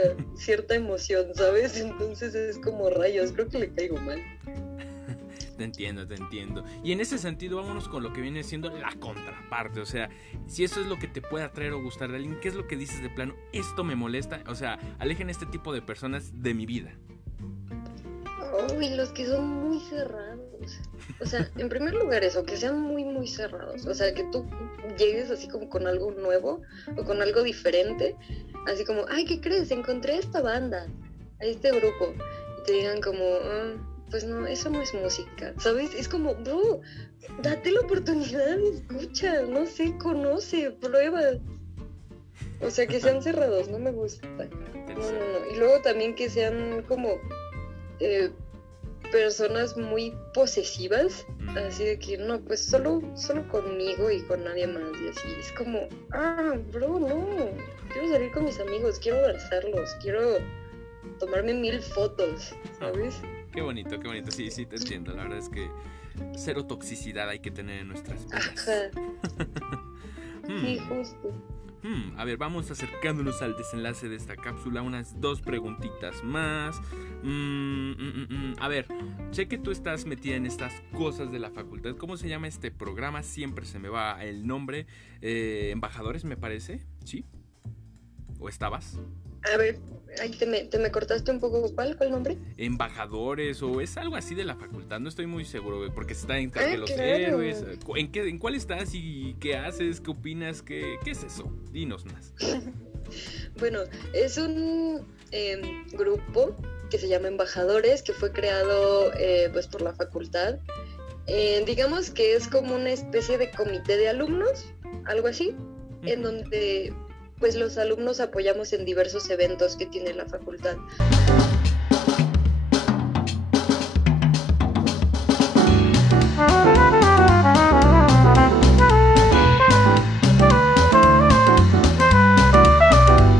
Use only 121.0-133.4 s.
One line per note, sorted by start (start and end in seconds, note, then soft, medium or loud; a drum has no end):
121.10 121.36 G1 medium
121.10 snare medium
121.10 hi-hat pedal medium
121.10 ride medium
121.27 121.37 D3 medium
121.27 121.37 G3 medium
121.27 121.38 C4 medium
121.27 121.38 D4 medium
121.27 ride soft
121.37 121.52 A1 medium
121.37 snare medium
121.54 kick medium
121.65 kick medium
121.65 hi-hat pedal medium
121.91 snare loud
122.07 snare medium
122.18 hi-hat pedal medium
122.18 high tom medium
122.34 kick medium
122.45 kick medium
122.72 snare medium
122.72 hi-hat pedal medium
122.88 mid tom medium
122.99 floor tom soft
123.15 floor tom loud
123.27 hi-hat pedal medium
123.53 snare medium
123.69 snare medium
123.80 snare soft
123.80 hi-hat pedal medium
123.96 kick medium
124.06 high tom loud
124.22 high tom loud
124.33 snare soft
124.33 hi-hat pedal medium
124.49 kick medium
124.60 floor tom medium
124.75 floor tom medium
124.86 snare medium
124.86 hi-hat pedal medium
125.02 kick medium
125.13 snare soft
125.29 snare medium
125.40 snare loud
125.40 hi-hat pedal medium
125.55 125.91 G2 medium
125.55 125.92 E3 medium
125.55 125.92 A3 medium
125.55 125.92 D4 medium
125.55 125.92 F#4 medium
125.55 snare loud
125.66 125.93 G1 medium
125.66 kick medium
125.66 crash medium
125.94 126.19 B1 medium
125.94 snare medium
125.94 hi-hat pedal medium
125.94 ride medium
126.10 126.20 E3 medium
126.10 126.20 A3 medium
126.10 126.20 D4 medium
126.10 126.20 F#4 medium
126.10 ride soft
126.20 126.46 D2 medium
126.20 ride medium
126.38 126.52 D4 medium
126.47 126.73 E2 medium
126.47 126.65 F#4 medium
126.47 snare medium
126.47 hi-hat pedal medium
126.47 ride medium
126.63 126.99 D3 medium
126.63 126.99 G3 medium
126.63 126.99 C4 medium
126.63 126.99 F4 medium
126.63 126.78 A4 medium
126.74 126.89 D2 medium
126.74 126.91 B4 medium
126.74 ride medium
126.90 127.04 A4 medium
126.90 muted upright bass stroke soft
127.01 127.27 F2 medium
127.01 127.18 G4 medium
127.01 snare medium
127.01 hi-hat pedal medium
127.01 ride medium
127.17 127.27 F3 medium
127.17 127.27 A#3 medium
127.17 127.27 D#4 medium
127.17 127.30 F#4 medium
127.17 127.27 G4 medium
127.17 ride soft
127.28 127.54 G2 medium
127.28 127.43 F4 medium
127.28 ride medium
127.43 127.57 C#4 medium
127.54 127.69 D#2 medium
127.54 127.74 D#4 medium
127.54 snare medium
127.54 hi-hat pedal soft
127.54 ride medium
127.70 128.06 F#3 medium
127.70 128.07 B3 medium
127.70 127.85 C#4 medium
127.70 128.07 E4 medium
127.70 128.07 A4 medium
127.70 muted upright bass stroke soft
127.70 kick medium
127.81 128.08 C2 medium
127.81 127.94 D4 medium
127.81 ride medium
127.92 128.02 E4 medium
128.01 128.10 D4 medium
128.08 128.34 B1 medium
128.08 128.26 C4 medium
128.08 snare medium
128.08 hi-hat pedal medium
128.08 ride medium
128.24 128.49 F#3 medium
128.24 128.35 B3 medium
128.24 128.50 B3 medium
128.24 128.50 E4 medium
128.24 128.50 A4 medium
128.35 128.60 D2 medium
128.35 128.45 C4 medium
128.35 ride medium
128.51 128.87 F#3 medium
128.51 128.87 B3 medium
128.51 128.87 E4 medium
128.51 128.87 A4 medium
128.61 128.87 C2 medium
128.61 snare medium
128.61 hi-hat pedal medium
128.61 ride medium
128.78 128.92 B4 medium
128.78 ride medium
128.88 129.14 B1 medium
128.88 129.32 A4 medium
128.88 ride medium
129.15 129.26 A1 medium
129.15 snare medium
129.15 hi-hat pedal medium
129.15 ride medium
129.24 129.32 F1 medium
129.31 129.41 D1 medium
129.31 129.41 B3 medium
129.31 129.41 D4 medium
129.31 129.41 F4 medium
129.31 129.42 G#4 medium
129.31 129.57 B4 medium
129.31 kick medium
129.31 crash medium
129.42 129.57 E1 medium
129.58 129.72 C5 medium
129.58 muted upright bass stroke soft
129.68 129.95 G#1 medium
129.68 129.97 B4 medium
129.68 snare medium
129.68 hi-hat pedal medium
129.68 ride medium
129.84 129.95 E3 medium
129.84 129.95 A3 medium
129.84 129.95 D4 medium
129.84 129.95 G4 medium
129.96 130.22 A1 medium
129.96 ride medium
130.22 130.49 C2 medium
130.22 snare medium
130.22 hi-hat pedal medium
130.22 ride medium
130.38 130.48 E3 medium
130.38 130.48 A3 medium
130.38 130.49 D4 medium
130.38 130.49 G4 medium
130.38 130.53 D5 medium
130.38 ride soft
130.50 130.76 D2 medium
130.50 130.93 B4 medium
130.50 ride medium
130.76 130.91 E2 medium
130.76 snare medium
130.76 hi-hat pedal medium
130.76 ride medium
130.91 131.28 E3 medium
130.91 131.27 A3 medium
130.91 131.28 D4 medium
130.91 131.28 E4 medium
130.91 131.22 C5 medium
130.91 muted upright bass stroke soft
130.91 ride medium
131.03 131.29 D2 medium
131.03 ride medium
131.20 131.32 D5 loud
131.29 131.56 A2 medium
131.29 131.57 C5 medium
131.29 snare medium
131.29 hi-hat pedal medium
131.29 ride medium
131.46 131.56 E3 medium
131.46 131.56 A3 medium
131.46 131.56 D4 medium
131.46 131.57 F#4 medium
131.46 ride soft
131.57 131.83 F#2 medium
131.57 ride medium
131.72 131.82 E3 medium
131.72 131.83 A3 medium
131.72 131.83 D4 medium
131.72 131.83 F#4 medium
131.83 132.10 E2 loud
131.83 snare medium
131.83 hi-hat pedal medium
131.83 ride medium
131.99 132.14 C5 medium
131.99 snare soft
131.99 ride medium
132.10 132.36 G2 medium
132.10 132.52 B4 medium
132.10 ride medium
132.37 132.63 C2 medium
132.37 snare medium
132.37 hi-hat pedal medium
132.37 ride medium
132.53 132.63 E3 medium
132.53 132.63 A3 medium
132.53 132.63 D4 medium
132.53 132.63 F#4 medium
132.53 132.78 D5 medium
132.53 ride medium
132.63 132.90 D2 medium
132.63 ride medium
132.81 132.94 E5 loud
132.90 133.17 B1 medium
132.90 133.19 D5 medium
132.90 snare medium
132.90 hi-hat pedal medium
132.90 ride medium
133.07 133.40 B3 medium
133.07 133.40 E4 medium
133.07 133.40 F#4 medium
133.07 133.40 G4 medium
133.07 ride medium
133.17 133.40 G1 medium
133.17 ride medium